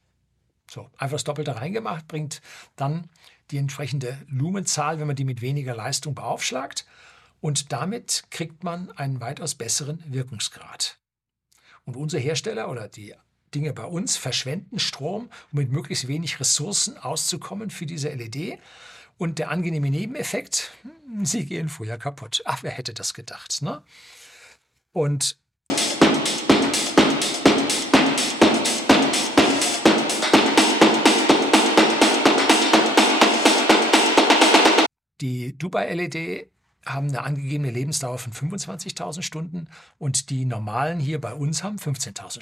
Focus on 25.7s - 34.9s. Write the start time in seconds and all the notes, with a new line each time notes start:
25.78 open hi-hat, tambourine
25.90 closed hi-hat
26.02 kick, snare, closed hi-hat, tambourine
26.14 closed hi-hat
26.25 open hi-hat, tambourine
26.38 closed hi-hat
26.50 kick, snare, closed hi-hat, tambourine
26.62 snare, closed hi-hat
26.74 open hi-hat, tambourine
26.86 closed hi-hat
26.98 kick, snare, closed hi-hat, tambourine
27.10 closed hi-hat
27.22 open hi-hat, tambourine
27.34 closed hi-hat
27.46 kick, snare, closed hi-hat, tambourine
27.58 closed hi-hat
27.70 open hi-hat, tambourine
27.82 closed hi-hat
27.94 kick, snare, closed hi-hat, tambourine
28.06 snare, closed hi-hat
28.18 open hi-hat, tambourine
28.30 closed hi-hat
28.42 kick, snare, closed hi-hat, tambourine
28.54 closed hi-hat
28.65 open hi-hat, tambourine
28.78 closed hi-hat
28.89 kick, snare, closed hi-hat, tambourine
29.02 closed hi-hat
29.13 open hi-hat, tambourine
29.26 closed hi-hat
29.38 kick, snare, closed hi-hat, open hi-hat
29.50 closed hi-hat
29.62 open hi-hat, tambourine
29.74 closed hi-hat
29.85 kick, snare, closed hi-hat, tambourine
29.98 closed hi-hat
30.09 open hi-hat, tambourine
30.22 snare, closed hi-hat, tambourine
30.33 kick, snare, closed hi-hat, tambourine
30.46 snare, closed hi-hat
30.57 snare, open hi-hat, tambourine
30.70 closed hi-hat
30.81 kick, snare, closed hi-hat, tambourine
30.94 closed hi-hat
31.05 snare, open hi-hat, tambourine
31.18 closed hi-hat
31.29 kick, snare, closed hi-hat, tambourine
31.42 closed hi-hat
31.53 snare, open hi-hat, tambourine
31.66 closed hi-hat
31.77 kick, snare, closed hi-hat, tambourine
31.90 snare, closed hi-hat
32.01 snare, open hi-hat, tambourine
32.14 closed hi-hat
32.25 kick, snare, closed hi-hat, tambourine
32.38 snare, closed hi-hat, tambourine
32.49 snare, open hi-hat
32.61 closed hi-hat, tambourine
32.73 kick, snare, closed hi-hat, tambourine
32.86 closed hi-hat
32.97 snare, open hi-hat, tambourine
33.10 closed hi-hat
33.21 kick, snare, closed hi-hat, open hi-hat
33.34 closed hi-hat
33.45 snare, open hi-hat, tambourine
33.58 closed hi-hat
33.69 kick, snare, closed hi-hat, tambourine
33.82 closed hi-hat
33.93 snare, open hi-hat, tambourine
34.06 closed hi-hat
34.17 kick, snare, closed hi-hat, tambourine
34.30 snare, closed hi-hat
34.41 snare, open hi-hat, tambourine
34.54 snare, closed hi-hat
34.65 kick, snare, closed hi-hat, tambourine
34.78 snare, closed hi-hat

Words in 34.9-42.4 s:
die Dubai-LED haben eine angegebene Lebensdauer von 25.000 Stunden und die normalen hier bei uns haben 15.000